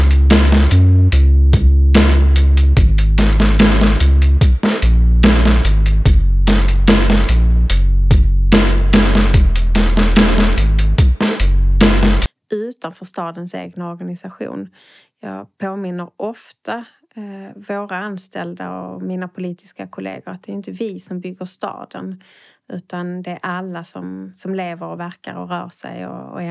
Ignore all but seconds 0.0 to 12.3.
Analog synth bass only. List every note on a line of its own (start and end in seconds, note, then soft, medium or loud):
0.00 0.67 C#2 medium
0.72 1.08 F#2 medium
1.13 2.73 C#2 medium
2.77 3.96 G#1 medium
4.01 4.37 C#2 medium
4.83 5.61 A#1 medium
5.65 6.01 G#1 medium
6.06 7.25 F#1 medium
7.29 7.65 A#1 medium
7.70 9.36 F#1 medium
9.34 10.54 E1 medium
10.57 10.94 G#1 medium
11.40 12.18 F#1 medium
12.22 12.26 E1 medium